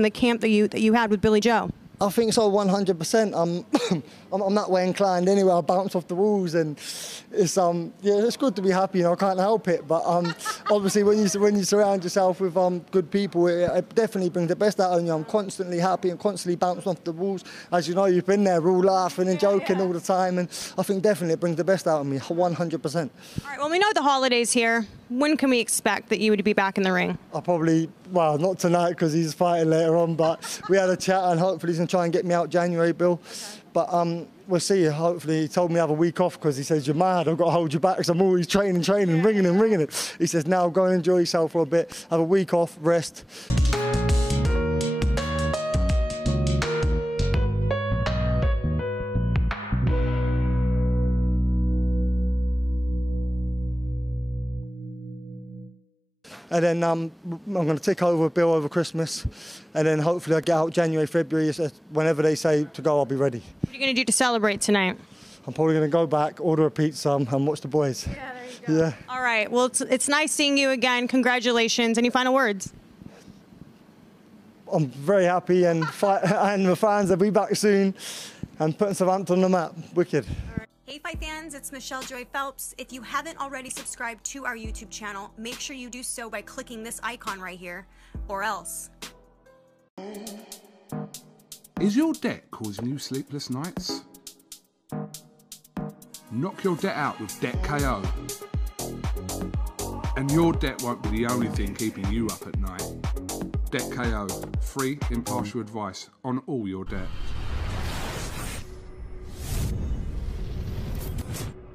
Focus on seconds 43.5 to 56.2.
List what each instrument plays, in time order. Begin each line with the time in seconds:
Already playing: fm electric piano B2 A#3 D#4 C#5, ambient pad B2 A#3 D#4
43.58 kick, closed hi-hat
43.65 closed hi-hat
43.73 grand piano G#4, muted fretless electric bass stroke, clap, closed hi-hat
43.94 fretless electric bass A#1, closed hi-hat
44.09 kick, open hi-hat
44.30 fretless electric bass C#2, closed hi-hat
44.43 fretless electric bass D#2, fm electric piano D#3 A#3 F#4, grand piano A#4, kick, closed hi-hat
44.48 fm electric piano C5
44.55 fm electric piano C#5
44.81 closed hi-hat
45.02 fretless electric bass C#2, kick, closed hi-hat
45.17 fretless electric bass D#2, grand piano C#5, clap, closed hi-hat
45.39 closed hi-hat
45.53 grand piano D#5, closed hi-hat
45.74 fretless electric bass F#2, kick, closed hi-hat
45.89 kick, closed hi-hat
46.10 muted fretless electric bass stroke, closed hi-hat
46.25 fretless electric bass C#2, fm electric piano D#3 A#3 F4 C#5, closed hi-hat
46.33 fm electric piano F#4
46.47 closed hi-hat
46.62 grand piano A#4, clap, closed hi-hat
46.83 fretless electric bass D#2, kick, closed hi-hat
47.19 fretless electric bass F#1, closed hi-hat
47.32 fretless electric bass G#1, fm electric piano G#2 G#3 F#4, grand piano B4, kick
47.37 fm electric piano B4
47.71 grand piano C#5
47.91 fretless electric bass A#1
48.06 fretless electric bass B1, grand piano D#5, clap
48.42 grand piano C#5, kick
48.64 fretless electric bass D#2
48.79 grand piano B4
49.00 muted fretless electric bass stroke
49.15 fretless electric bass A#1
49.36 kick
49.52 clap
49.72 fretless electric bass B1
49.83 fm electric piano B2 F#3
49.87 fretless electric bass B1, fm electric piano D#4, grand piano B4, kick, crash
49.93 fm electric piano B4